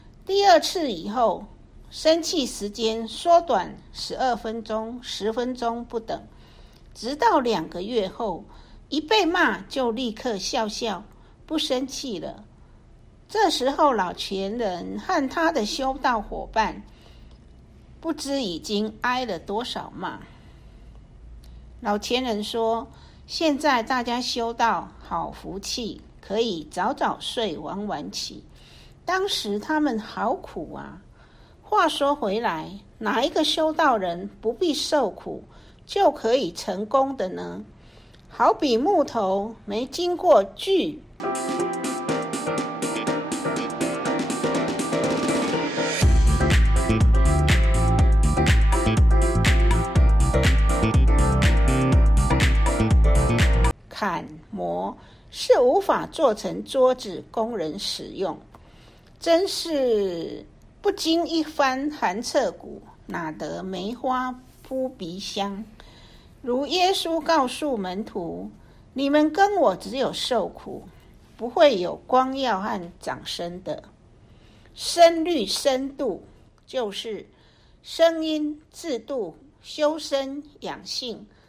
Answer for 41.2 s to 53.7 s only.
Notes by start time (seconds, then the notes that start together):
Already playing: riser
41.23 F3 C4 E4 G4
41.35 open hi-hat
41.47 A1 C4 E4 G4, snare
41.58 F3 C4 E4 G4, closed hi-hat
41.73 closed hi-hat
41.83 A1 F3 C4 E4 G4, snare, open hi-hat
41.96 C4 E4 G4, closed hi-hat
42.07 C2 E3 A#3 C4 D4 G4 A#4, snare, closed hi-hat
42.22 closed hi-hat
42.32 C2 E3 A#3 D4 G4, snare, open hi-hat
42.46 C2 E3 A#3 C4 D4 G4 A#4, closed hi-hat
42.57 C3 E3 A#3 D4 G4, snare, closed hi-hat
42.81 E3 A#3 C4 D4 G4 A#4, muted fingered electric bass stroke, snare, open hi-hat
42.95 A2 A#3 D4 G4, closed hi-hat
43.06 C3 E3 A#3 C4 D4 G4 A#4, snare, closed hi-hat
43.19 A#3 D4 G4
43.31 C2, snare, open hi-hat
43.44 E3 A#3 C4 D4 G4 A#4
43.55 A#2 E3 A#3 D4 G4, snare, closed hi-hat
43.70 closed hi-hat
43.80 C3 E3 A#3 C4 D4 G4 A#4, snare, open hi-hat
43.94 A#3 D4 G4, closed hi-hat
44.04 E3 A#3 C4 D4 G4 A#4, snare, closed hi-hat
44.19 snare, closed hi-hat
44.28 C2 E3 A#3 D4 G4, snare, open hi-hat
44.42 C2 E3 A#3 C4 D4 G4 A#4, snare, closed hi-hat
44.53 C3 E3 A#3 C4 D4 G4 A#4, snare, closed hi-hat
44.68 snare
44.78 E3 A#3 D4 G4, snare, open hi-hat
44.92 A2 E3 A#3 C4 D4 G4 A#4, snare, closed hi-hat
45.03 E3 A#3 C4 D4 G4 A#4, snare, closed hi-hat, reverse cymbal
45.10 snare
45.16 A#3 D4 G4, snare
45.23 snare
45.28 C2 E3 C4 D4 A#4, snare, open hi-hat
45.35 snare
45.41 A#2 A#3 D4 G4, snare
45.48 snare
45.53 E3 C4 D4 A#4
45.77 E3 C4 D4 A#4
46.01 D2 F3 C4 E4 G4, kick, closed hi-hat, crash, impact
46.16 closed hi-hat
46.26 D2 F3 C4 E4 G4, open hi-hat
46.40 D2 F3 C4 E4 G4, closed hi-hat
46.50 A1 F3 C4 E4, kick, clap, closed hi-hat
46.64 C4 E4 G4, closed hi-hat
46.75 F3 C4 E4 G4, muted fingered electric bass stroke, open hi-hat
46.88 A2 C4 E4 G4, closed hi-hat
47.00 A1, kick, closed hi-hat
47.13 F3 C4 E4 G4, closed hi-hat
47.24 D2 F3 C4 E4 G4, open hi-hat
47.39 closed hi-hat
47.49 C2 F3 C4 E4 G4, kick, clap, closed hi-hat
47.63 closed hi-hat
47.73 A1 F3 C4 E4 G4, open hi-hat
47.88 closed hi-hat
47.98 F3 C4 E4 G4, kick, closed hi-hat
48.12 closed hi-hat
48.23 D2 F3 C4 E4 G4, open hi-hat
48.37 D2 F3 C4 E4 G4, closed hi-hat
48.47 A1 F3 C4 G4, kick, clap, closed hi-hat
48.61 C4 E4 G4, closed hi-hat
48.72 F3 C4 E4 G4, muted fingered electric bass stroke, open hi-hat, high woodblock
48.85 A2 C4 E4 G4, closed hi-hat
48.97 kick, closed hi-hat
49.10 F3 C4 E4 G4, closed hi-hat
49.21 F3 C4 E4 G4, open hi-hat
49.35 A1, closed hi-hat
49.46 F3 C4 E4 G4, kick, clap, closed hi-hat
49.60 closed hi-hat
49.70 A1 F3 C4 E4 G4, open hi-hat, high woodblock
49.85 closed hi-hat
49.95 C2 E3 C4 D4 G4 A#4, kick, closed hi-hat
50.09 closed hi-hat
50.19 C2 E3 A#3 D4 G4, open hi-hat
50.33 C2 E3 C4 D4 A#4, closed hi-hat
50.44 C3 E3 A#3 D4 G4, kick, clap, closed hi-hat
50.57 A#3 D4 G4, closed hi-hat
50.68 E3 A#3 C4 D4 G4 A#4, muted fingered electric bass stroke, open hi-hat
50.82 A2 A#3 D4 G4, closed hi-hat
50.94 C3, kick, closed hi-hat
51.07 E3 A#3 C4 D4 G4 A4, closed hi-hat
51.18 C2 E3 A#3 D4 G4, open hi-hat
51.32 closed hi-hat
51.43 A#2 E3 C4 D4 G4 A#4, kick, clap, closed hi-hat
51.57 closed hi-hat
51.67 C3 E3 A#3 D4 G4, open hi-hat
51.81 closed hi-hat
51.91 E3 A#3 C4 D4 G4 A#4, kick, closed hi-hat
52.06 closed hi-hat
52.16 C2 E3 A#3 D4 G4, open hi-hat
52.30 C2 E3 C4 D4 A#4, closed hi-hat, high woodblock
52.41 C3 E3 A#3 D4 G4, kick, clap, closed hi-hat
52.54 A#3 D4 G4, closed hi-hat
52.65 E3 A#3 C4 D4 G4 A#4, muted fingered electric bass stroke, open hi-hat, high woodblock
52.79 A2 A#3 D4 G4, closed hi-hat
52.91 kick, closed hi-hat
53.03 E3 A#3 C4 D4 G4 A4, closed hi-hat
53.14 C2 E3 A#3 D4 G4, open hi-hat
53.29 A#2, closed hi-hat
53.39 E3 A#3 C4 D4 G4 A#4, kick, clap, closed hi-hat
53.53 A#1, closed hi-hat
53.63 E3 A#3 D4 G4, open hi-hat, high woodblock